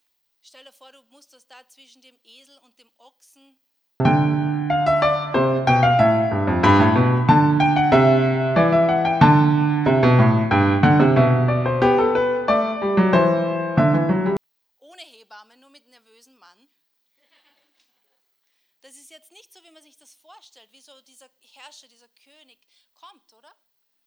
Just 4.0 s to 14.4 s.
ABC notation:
X:1
M:4/4
L:1/16
Q:1/4=93
K:Gmix
V:1 name="Grand piano"
g4 f e d2 c2 g f e4 | b4 a2 g ^f e4 d e f g | a8 g2 ^f2 e2 d c | [K:G] G A B2 d4 c4 e4 |]
V:2 name="Grand piano" clef=bass
D,8 C,2 B,,2 A,,2 G,, F,, | G,, A,, B,,2 D,4 C,4 E,4 | D,4 C, B,, A,,2 G,,2 D, C, B,,4 | [K:G] B,4 A,2 G, F, E,4 D, E, F, G, |]